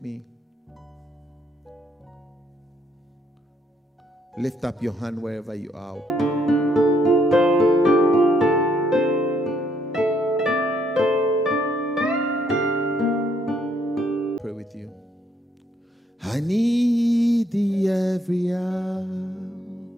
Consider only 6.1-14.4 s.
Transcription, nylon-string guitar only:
Already playing: F3 D4 F4 A4
6.19 D3
6.48 D4
6.76 A4
7.05 F4
7.31 F3
7.60 A4
7.86 D4
8.13 F4
8.41 D3 A4
8.94 C4
9.46 D4
9.97 A4
10.48 C4
10.99 A4
11.50 D4
12.01 C4
12.49 D3 G4
12.99 A#3
13.48 D4
13.97 G4

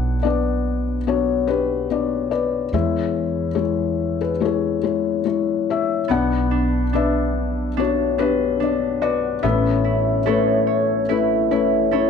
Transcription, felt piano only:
Already playing: B1 B2 B3 D4 D5 F#5
0.23 B3 D4 B4 D5
1.07 B3 D4 F#4 C#5
1.47 B3 D4 G4 B4 C#5
1.90 B3 D4 D5
2.31 B4 D5
2.74 E2 E3 G#3 E4 C#5 E5
3.55 G#3 E4 G#4 C#5
4.21 G#4 B4
4.40 G#3 E4 C#5
4.45 G#4 C#5
4.83 G#3 E4 C#5
5.25 G#3 E4 C#5
5.70 C#5 E5
6.10 B1 B2 B3 D4 D5 F#5
6.95 B3 D4 B4 D5 E5
7.77 B3 D4 F#4 C#5
8.19 B3 D4 G4 B4 C#5
8.62 B3 D4 D5
9.02 B4 D5
9.43 A1 A2 A3 C#4 B4 C#5 E5
10.26 A3 C#4 A4 B4 C#5
11.09 A3 C#4 E4 B4
11.51 A3 C#4 A4 B4 C#5
11.92 A3 C#4 E4

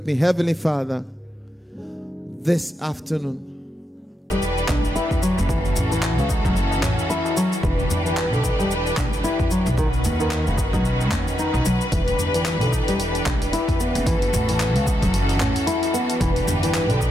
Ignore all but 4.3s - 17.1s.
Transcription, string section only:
Already playing: E3 D4 G4 B4
5.49 C#4 F#4 A4
7.63 D4 G4 B4
9.77 D#3 C#4 F#4 B4
11.92 E3 D4 G4
14.07 C#4 F#4 A4
16.21 D4 G4 B4

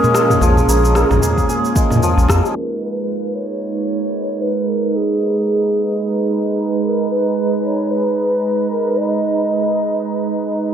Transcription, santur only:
Already playing: F3 G#3 A#3 G#4
0.15 G#3
0.42 F3
0.69 A#3
0.95 A#3
1.22 G#4
1.49 G#4
1.76 G#3
2.03 F3
2.29 A#3

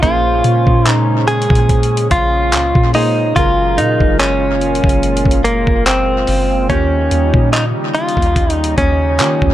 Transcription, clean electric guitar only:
0.03 F4
0.91 D#4
1.28 G#4
2.11 F4
2.95 D#4
3.36 F4
3.78 D#4
4.20 C#4
5.44 A#3
5.86 C4
6.70 C#4
7.53 D#4
7.95 F4
8.52 D#4
8.78 C#4

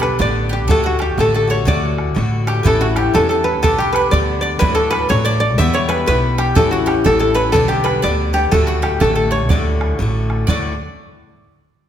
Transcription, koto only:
Already playing: G4 A4
0.03 B4
0.21 D5
0.53 G4
0.71 A4
0.86 F#4
1.01 G4
1.20 A4
1.36 A4
1.51 C#5
1.68 D5
2.47 G4
2.67 A4
2.81 F#4
2.96 G4
3.15 A4
3.29 A4
3.44 B4
3.63 A4
3.78 G4
3.93 B4
4.11 D5
4.41 D5
4.59 B4
4.75 A4
4.90 B4
5.10 C#5
5.25 D5
5.40 D5
5.58 E5
5.74 C#5
5.88 B4
6.07 B4
6.38 G4
6.56 A4
6.71 F#4
6.87 G4
7.06 A4
7.20 A4
7.35 B4
7.52 A4
7.68 G4
7.84 B4
8.03 D5
8.34 G4
8.51 A4
8.67 F#4
8.83 G4
9.01 A4
9.16 A4
9.32 C#5
9.50 D5
10.49 D5

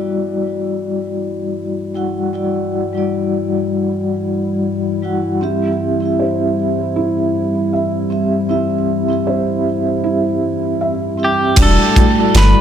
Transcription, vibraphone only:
Already playing: G3 E4 F#4 D5
1.94 G3 E4 F#4 F#5
2.33 G3 E4 F#4 D5
2.93 G3 E4 F#4
2.98 D5
5.02 G3 E4 F#4 F#5
5.41 C4 E4 G4 E5
6.00 C4 E4 G4
6.05 E5
8.10 C4 E4 G4 E5
8.49 C4 E4 G4 E5
9.08 C4 E4 G4
9.13 E5
11.18 C4 E4 G4 E5
11.57 G3 E4 F#4 D5
12.16 G3 E4 F#4
12.20 D5

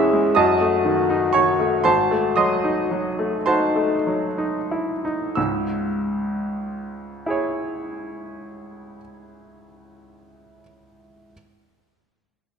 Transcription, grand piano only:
Already playing: E2 E3 G#3 C#4 E5 F#5 C#6 E6 F#6
0.13 G#3
0.35 F#2 D#5 A5 D#6
0.61 A3
0.85 D#3
1.10 D#4
1.33 D#3 C#5 C#6
1.60 A3
1.84 G#1 C5 A5 C6
2.11 A3
2.36 F#3 D#5 C6 D#6
2.64 D#4
2.91 F#3
3.19 A3
3.46 F#4 C5 A5 C6
3.76 A3
4.07 F#3
4.38 D#4
4.71 E4
5.05 D#4
5.35 C#2 G#2 E6
7.26 E4 G#4 C#5

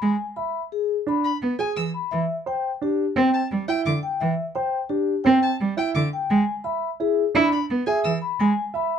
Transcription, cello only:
0.02 G#3
1.42 B3
1.77 E3
2.12 E3
3.16 C4
3.52 G3
3.86 D3
4.21 E3
5.26 C4
5.61 G3
5.95 D3
6.30 G#3
7.35 E4
7.70 B3
8.05 E3
8.40 G#3

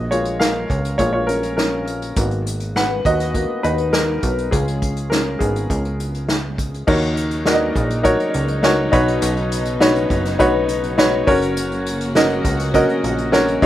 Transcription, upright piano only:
Already playing: F#4 D#5
0.11 G#3 A#3 F4 C#5
0.40 A#4 F5
0.98 G#3 A#3 F4 C#5
1.13 F4 C#5
1.27 C#4 A#4
1.57 C#4 A#4
2.17 A#3 B3 F#4
2.76 B4 F#5
3.06 F#4 D#5
3.35 A#3 B3 F#4
3.63 D#4 B4
3.93 D#4 A#4
4.51 G#3 C#4 F4 G#4
5.10 C#4 A#4
5.39 B3 G#4
6.87 D#3 D#4 F#4 A#4 C#5
7.46 D#4 F#4 A#4 D5
7.54 D#5
8.03 D#4 F#4 A#4 C#5
8.63 D#4 F#4 A#4 C#5
8.92 B2 D#4 F#4 B4 C#5
9.80 D#4 F#4 B4 C#5
10.39 D#4 F#4 B4 C#5
10.98 D#4 F#4 B4 C#5
11.27 C#4 F#4 A#4 C#5
12.15 C#4 F#4 A#4 D#5
12.74 C#4 F#4 A#4 D#5
13.32 C#4 F#4 A#4 C#5
13.62 C#3 D#4

